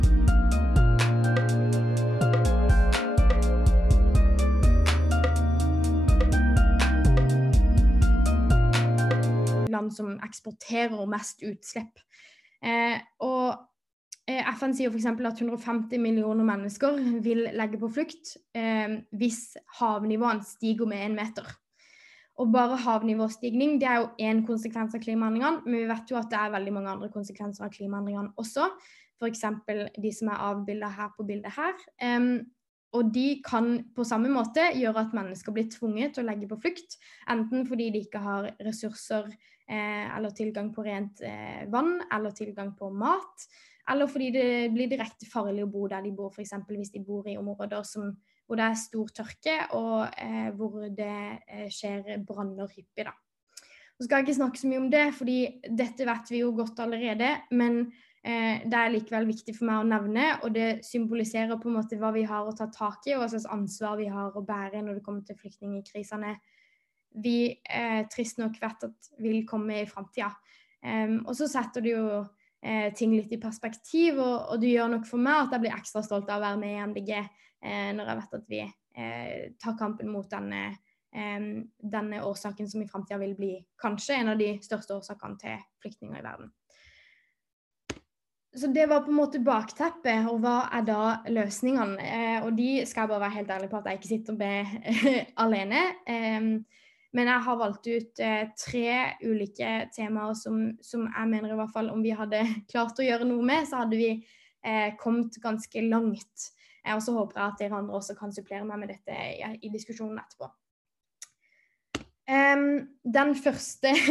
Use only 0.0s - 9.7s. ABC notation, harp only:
X:1
M:4/4
L:1/8
Q:1/4=124
K:Bbmix
V:1 name="Harp"
z f e f2 g3 | z f a g f d3 | z e d e2 f3 | z e g f g2 z2 |
z f e f2 g3 |]